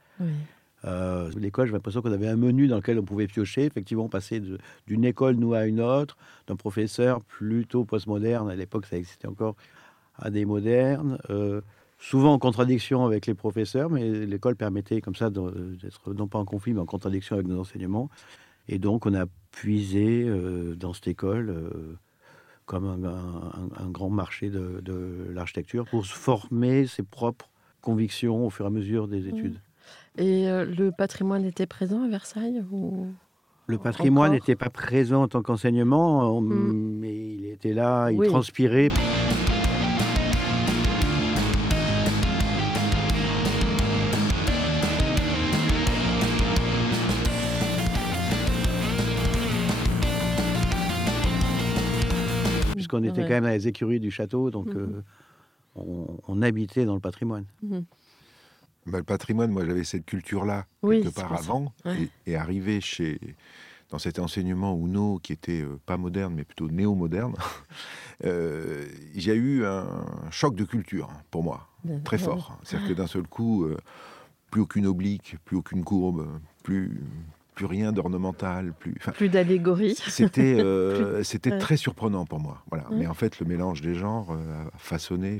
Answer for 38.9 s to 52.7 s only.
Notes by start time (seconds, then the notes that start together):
38.95 A#1 A#2 F3 A#3 D4 D5, kick, crash
39.11 A#1 A#2 F3 A#3
39.28 A#1 A#2 F3 A#3, snare, crash
39.32 A#2 F3 A#3
39.47 G#2 A#2 F3 A#3 F4 F5, kick
39.64 A#1 A#2 F3 A#3, kick, crash
39.82 A#2 F3 A#3 G4 G5
39.98 A#2 F3 A#3 F4 F5, snare, crash
40.15 A#1 A#2 F3 A#3 D#4 D#5, kick
40.31 A#1 A#2 F3 A#3 F4 F5, kick, crash
40.50 A#1 A#2 F3 A#3
40.67 A#1 A#2 F3 A#3, snare, crash
40.84 G#2 A#2 F3 A#3, kick
41.00 D2 D3 A3 D4, kick, crash
41.18 D3 A3 D4
41.35 G#1 G#2 D#3 G#3, snare, crash
41.53 G#1 G#2 D#3 G#3, kick
41.70 G#1 G#2 D#3 G#3 D#4 D#5, kick, crash
41.88 G#1 G#2 D#3 G#3
42.05 G#1 G#2 D#3 G#3, snare, crash
42.23 F2 G#2 D#3 G#3 F4 F5, kick
42.39 G#1 G#2 D#3 G#3, kick, crash
42.55 G#2 D#3 G#3 G4
42.60 G5
42.75 G#2 D#3 G#3 F4 F5, snare, crash
42.92 G#1 G#2 D#3 G#3 F4, kick
42.96 F5
43.09 G#1 G#2 D#3 G#3 A#3, kick, crash
43.14 A#4
43.25 G#1 G#2 D#3 G#3
43.43 G#1 G#2 D#3 G#3, snare, crash
43.61 F2 G#2 D#3 G#3, kick
43.79 G#1 G#2 D#3 G#3, kick, crash
43.96 G#2 D#3 G#3
44.12 G#2 D#3 G#3, snare, crash
44.30 F2 G#2 D#3 G#3, kick
44.47 D#2 D#3 A#3 D4 D#4 D5, kick, crash
44.64 D#2 D#3 A#3 D#4
44.82 D#2 D#3 A#3 D#4, snare, crash
44.99 C3 D#3 A#3 D#4 D#5, kick
45.16 D#2 D#3 A#3 D4 D5, kick, crash
45.20 D#4
45.34 D#3 A#3 C4 D#4 C5
45.52 D#3 A#3 D#4, snare, crash
45.67 D#2 D#3 A#3 D#4 A#4, kick
45.86 A#1 A#2 F3 A#3, kick, crash
46.03 A#1 A#2 F3 A#3
46.21 A#1 A#2 F3 A#3, snare, crash
46.37 G#2 A#2 F3 A#3, kick
46.56 A#1 A#2 F3 A#3, kick, crash
46.72 A#2 F3 A#3
46.91 A#2 F3 A#3, snare
47.07 A#1 A#2 F3 A#3, snare
47.24 A#1 A#2 F3 A#3 D4, kick, crash
47.29 D5
47.43 A#1 A#2 F3, open hi-hat
47.60 A#1 A#2 F3, snare, open hi-hat
47.76 A#1 A#2 F3 F4, open hi-hat
47.80 F5
47.86 kick
47.94 A#1 A#2 F3 G4 G5, kick, open hi-hat
48.12 F2 A#2 F3 F4 F5, open hi-hat
48.27 A#1 A#2 F3 A#3 D4, open hi-hat
48.31 D5, snare
48.47 A#1 A#2 F3 C4 C5, kick, open hi-hat
48.64 A#1 A#2 F3, kick, open hi-hat
48.81 A#2 F3 A#3 A#4, open hi-hat
48.98 A#1 A#2 F3, snare, open hi-hat
49.15 A#1 A#2 F3, open hi-hat
49.25 kick
49.34 A#1 A#2 F3, kick, open hi-hat
49.50 A#1 A#2 G#4, open hi-hat
49.54 F3
49.67 A#1 A#2 F3 A#3, snare, open hi-hat
49.85 A#1 A#2 F3, kick, open hi-hat
50.02 A#1 A#2 F3 D4 D5, kick, open hi-hat
50.19 A#1 A#2 F3, open hi-hat
50.37 A#1 A#2 F3, snare, open hi-hat
50.54 A#1 A#2 F3 F4 F5, open hi-hat
50.63 kick
50.71 A#1 A#2 F3 G4 G5, kick, open hi-hat
50.88 F2 A#2 F3 F4 F5, open hi-hat
51.05 A#1 A#2 F3 A#3 D4 D5, snare, open hi-hat
51.23 A#1 A#2 F3 C4 C5, kick, open hi-hat
51.41 A#1 A#2 F3, kick, open hi-hat
51.57 A#2 F3 A#3 A#4, open hi-hat
51.75 A#1 A#2 F3, snare, open hi-hat
51.93 A#1 A#2 F3, open hi-hat
52.02 kick
52.10 A#1 A#2 F3, kick, open hi-hat
52.26 A#1 A#2 F3, open hi-hat
52.44 A#1 A#2 F3 A#3, snare, open hi-hat
52.61 G#1 G#2 D#3 G#3, kick, open hi-hat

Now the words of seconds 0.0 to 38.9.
Oui. Euh, l'école, j'ai l'impression qu'on avait un menu dans lequel on pouvait piocher, effectivement, passer d'une école, nous, à une autre, d'un professeur plutôt postmoderne, à l'époque ça existait encore, à des modernes, euh, souvent en contradiction avec les professeurs, mais l'école permettait comme ça d'être non pas en conflit, mais en contradiction avec nos enseignements. Et donc on a puisé euh, dans cette école comme un, grand marché de, de l'architecture pour se former ses propres convictions au fur et à mesure des études. Et euh, le patrimoine était présent à Versailles ou... Le patrimoine n'était pas présent en tant qu'enseignement, hmm. mais il était là, il transpirait,